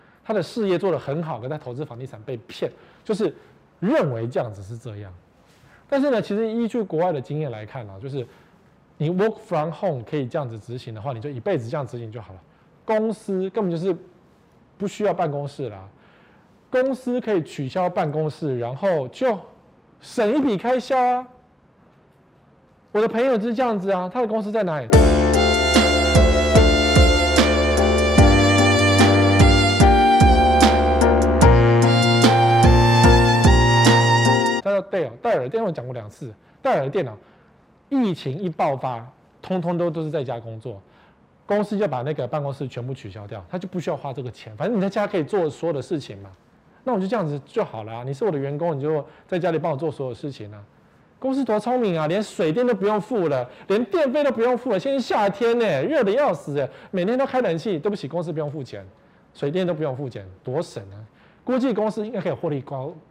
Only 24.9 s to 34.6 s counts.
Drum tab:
CC |x---------------|----------------|----------------|
HH |x-xxx-x-x-x-x-xx|x-xxx-x-x-x-x-xx|x-xxx-x-x-x-x-xx|
SD |----o-------o---|----o-------o---|----o-------o---|
BD |o-----o-o-o-----|o-----o-o-o-----|o-----o-o-o-----|